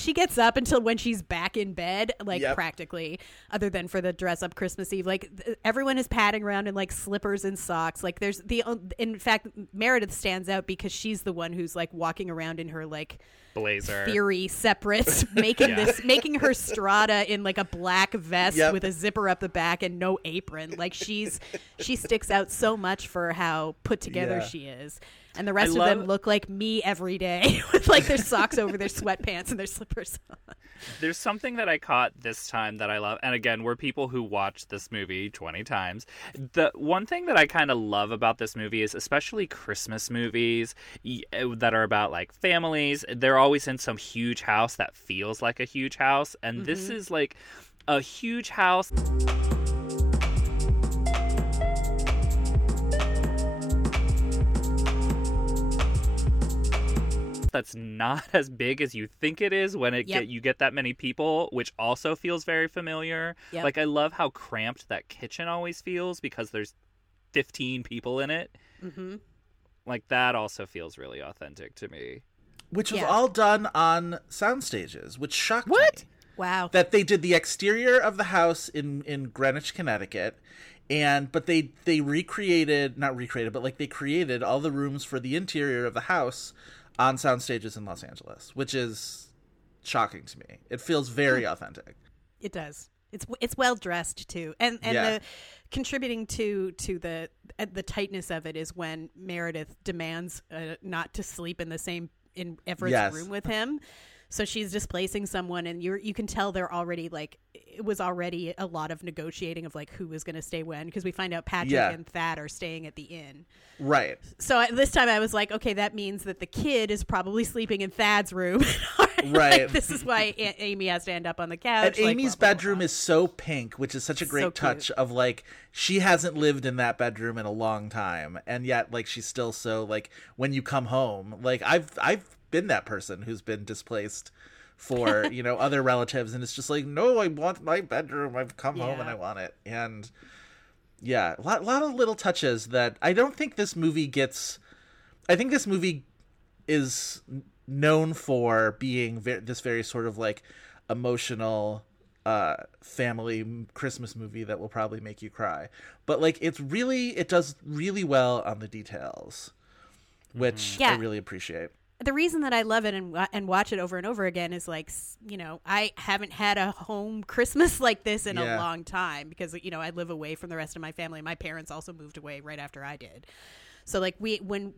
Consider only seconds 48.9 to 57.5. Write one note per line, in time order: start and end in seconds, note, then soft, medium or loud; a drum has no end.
48.90 49.75 C2 loud
48.90 57.49 D#3 medium
48.90 50.65 C4 medium
48.90 50.65 G4 medium
48.90 50.65 A#4 medium
48.97 low bongo soft
48.97 shaker soft
49.06 cabasa medium
49.20 shaker medium
49.28 clap loud
49.43 shaker soft
49.51 low bongo medium
49.51 cabasa medium
49.67 shaker medium
49.90 shaker soft
49.98 50.24 C2 medium
49.98 cabasa medium
50.13 low bongo medium
50.13 shaker medium
50.22 50.36 G1 loud
50.22 clap loud
50.37 kick loud
50.37 shaker soft
50.45 50.68 G1 medium
50.45 cabasa medium
50.60 shaker medium
50.69 51.61 A#1 loud
50.69 57.49 C4 medium
50.69 57.49 G#4 medium
50.69 57.49 A#4 medium
50.69 kick loud
50.83 low bongo soft
50.83 shaker soft
50.92 cabasa medium
51.06 51.31 F5 loud
51.06 shaker medium
51.14 clap loud
51.29 shaker soft
51.38 low bongo medium
51.38 cabasa medium
51.53 shaker medium
51.61 52.07 F1 medium
51.61 51.86 F5 medium
51.76 shaker soft
51.84 cabasa medium
51.99 shaker medium
52.08 52.30 A#1 medium
52.08 clap loud
52.23 kick loud
52.23 shaker soft
52.31 52.54 A#1 loud
52.31 cabasa medium
52.46 shaker medium
52.55 53.47 A#1 loud
52.55 kick loud
52.69 low bongo soft
52.69 shaker soft
52.77 cabasa medium
52.92 53.57 D#5 loud
52.92 shaker medium
53.00 clap loud
53.15 shaker soft
53.24 low bongo medium
53.24 cabasa medium
53.38 shaker medium
53.62 shaker soft
53.70 53.85 A#1 medium
53.70 cabasa medium
53.85 low bongo medium
53.85 shaker medium
53.93 54.08 A#1 medium
53.93 clap loud
54.09 kick loud
54.09 shaker soft
54.17 54.39 A#1 loud
54.17 cabasa medium
54.32 shaker medium
54.41 55.33 A#1 loud
54.41 kick loud
54.55 low bongo soft
54.55 shaker soft
54.63 cabasa medium
54.78 shaker medium
54.87 clap loud
55.02 shaker soft
55.10 low bongo medium
55.10 cabasa medium
55.25 shaker medium
55.34 55.79 F1 medium
55.48 shaker soft
55.57 cabasa medium
55.72 shaker medium
55.80 56.02 A#1 medium
55.80 clap loud
55.95 kick loud
55.95 shaker soft
56.03 56.25 A#1 loud
56.03 cabasa medium
56.18 shaker medium
56.27 57.19 A#1 loud
56.27 kick loud
56.42 low bongo soft
56.42 shaker soft
56.50 cabasa medium
56.64 shaker medium
56.73 clap loud
56.88 shaker soft
56.96 low bongo medium
56.96 cabasa medium
57.11 shaker medium
57.34 shaker soft
57.43 57.49 A#1 medium
57.43 kick medium
57.43 cabasa medium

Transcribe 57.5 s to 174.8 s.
that's not as big as you think it is when it Yep. get you get that many people, which also feels very familiar. Yep. Like I love how cramped that kitchen always feels because there's 15 people in it. Mm-hmm. Like that also feels really authentic to me. which was Yeah. all done on sound stages, which shocked What? me. Wow. That they did the exterior of the house in in Greenwich, Connecticut, and but they they recreated not recreated, but like they created all the rooms for the interior of the house on sound stages in Los Angeles, which is shocking to me. It feels very authentic. It does. It's it's well dressed too, and and Yeah. the contributing to to the uh, the tightness of it is when Meredith demands uh, not to sleep in the same in Everett's Yes. room with him. So she's displacing someone, and you you can tell they're already like it was already a lot of negotiating of like who was going to stay when because we find out Patrick Yeah. and Thad are staying at the inn. Right. So I, this time I was like, okay, that means that the kid is probably sleeping in Thad's room. Like, Right. this is why A- Amy has to end up on the couch. And like, Amy's blah, blah, bedroom blah. is so pink, which is such a great So touch cute. of like she hasn't lived in that bedroom in a long time, and yet like she's still so like when you come home, like I've I've been that person who's been displaced for you know other relatives, and it's just like no, I want my bedroom. I've come home and I want it, and yeah, a lot, lot of little touches that I don't think this movie gets. I think this movie is known for being ve- this very sort of like emotional uh family christmas movie that will probably make you cry but like it's really it does really well on the details which i really appreciate the reason that I love it and and watch it over and over again is like you know I haven't had a home Christmas like this in Yeah. a long time because you know I live away from the rest of my family. My parents also moved away right after I did. So like we when